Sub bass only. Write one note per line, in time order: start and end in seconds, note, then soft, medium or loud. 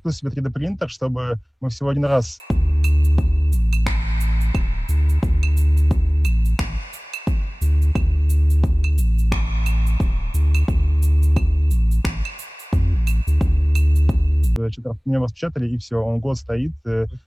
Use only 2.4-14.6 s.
2.50 3.54 D2 loud
3.52 4.51 A1 medium
4.54 4.84 D1 medium
4.89 5.18 D2 medium
5.23 6.26 D2 medium
6.25 6.54 A1 loud
6.59 6.76 A1 medium
7.61 7.91 D2 medium
7.95 8.99 D2 medium
8.98 9.96 A1 loud
10.00 10.30 D1 medium
10.34 10.64 D2 medium
10.68 11.72 D2 medium
11.70 12.00 A1 loud
12.04 12.21 A1 medium
12.73 12.94 F2 medium
12.93 13.20 A1 loud
13.27 13.39 D2 medium
13.41 14.45 D2 medium
14.43 14.56 A1 loud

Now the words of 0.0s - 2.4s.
купил себе 3D принтер, чтобы мы всего один раз